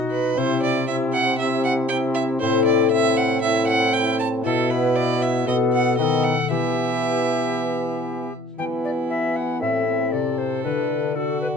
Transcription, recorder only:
0.00 0.36 F#4 medium
0.36 0.86 E4 medium
0.88 1.38 E4 medium
1.40 1.89 E4 medium
1.91 2.40 E4 medium
2.41 2.91 E4 medium
2.92 3.42 E4 medium
3.43 4.18 E4 medium
4.44 5.48 E4 medium
5.46 5.98 A4 medium
5.99 6.52 A4 medium
5.99 6.04 B4 medium
6.51 8.33 G4 medium
8.59 8.65 G5 medium
8.85 8.91 D5 medium
9.10 9.38 E5 medium
9.36 9.61 F#5 medium
9.61 10.14 E5 medium
10.12 10.40 D5 medium
10.38 10.64 C5 medium
10.64 11.17 B4 medium
11.16 11.40 A4 medium
11.41 11.47 B4 medium

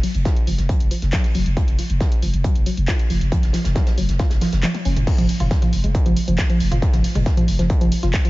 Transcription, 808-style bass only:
0.15 0.25 F1 medium
0.47 0.58 F1 loud
0.58 0.69 F1 medium
0.80 0.91 F1 medium
1.02 1.13 F1 medium
1.35 1.45 F1 loud
1.46 1.57 F1 medium
1.68 1.78 F1 medium
1.90 2.00 F1 medium
2.22 2.33 F1 loud
2.34 2.44 F1 medium
2.55 2.66 F1 medium
2.77 2.88 F1 medium
3.10 3.21 F1 loud
3.21 3.32 F1 medium
3.43 3.54 F1 medium
3.65 3.75 F1 medium
3.98 4.08 F1 loud
4.09 4.19 F1 medium
4.31 4.41 F1 medium
4.53 4.63 F1 medium
4.85 4.96 F1 loud
4.96 5.07 F1 medium
5.18 5.29 F1 medium
5.40 5.51 F1 medium
5.73 5.83 F1 loud
5.84 5.94 F1 medium
6.06 6.16 F1 medium
6.28 6.38 F1 medium
6.60 6.71 F1 loud
6.72 6.82 F1 medium
6.93 7.04 F1 medium
7.15 7.26 F1 medium
7.48 7.59 F1 loud
7.59 7.70 F1 medium
7.81 7.92 F1 medium
8.03 8.13 F1 medium

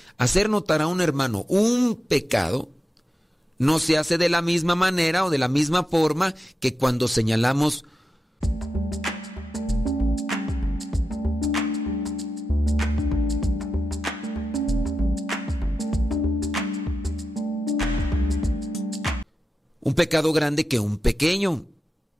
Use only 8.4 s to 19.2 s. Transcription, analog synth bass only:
8.43 8.57 A1 loud
9.68 9.82 E1 loud
10.00 10.13 A1 loud
10.62 10.76 G1 medium
10.93 11.07 A1 loud
12.50 13.07 D2 medium
13.11 13.37 A1 medium
13.43 13.57 A1 loud
14.68 14.82 E1 medium
14.99 15.13 A1 loud
15.61 15.75 G1 medium
15.93 16.07 A1 loud
17.81 18.06 E1 medium
18.12 18.37 C#2 medium
18.43 18.57 A1 loud

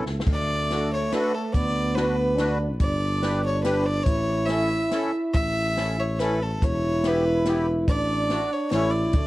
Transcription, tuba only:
0.05 0.24 C#2 medium
0.26 1.09 D2 medium
1.54 2.81 D2 medium
2.80 4.08 G1 loud
4.06 4.89 A1 medium
5.34 6.64 A1 medium
6.62 7.89 E1 medium
7.88 8.43 A1 medium
8.71 9.15 A1 loud
9.13 9.27 D2 medium

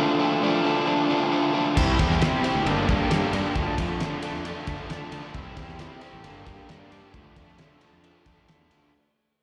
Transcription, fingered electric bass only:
1.77 1.95 C2 loud
1.99 2.23 E2 medium
2.21 2.39 C3 loud
2.55 2.64 D2 medium
2.65 2.83 G1 medium
2.89 2.98 G2 medium
3.11 3.20 G2 medium
3.33 3.42 G2 loud
3.56 3.73 D2 medium
3.78 4.02 F2 medium
4.00 4.18 D3 loud
4.34 4.51 F2 medium
4.67 4.76 D3 medium
4.90 4.99 D3 medium
5.12 5.21 D3 loud
5.34 5.52 C2 loud
5.57 5.81 E2 medium
5.79 5.97 C3 loud
6.13 6.22 A1 medium
6.24 6.42 G1 medium
6.47 6.55 G2 medium
6.69 6.78 G2 medium
6.92 7.00 G2 loud
7.14 7.31 D2 loud
7.36 7.60 F2 medium
7.58 7.76 D3 loud
7.92 8.09 F2 medium
8.26 8.46 F2 medium
8.48 8.68 E2 medium
8.71 8.90 D2 medium

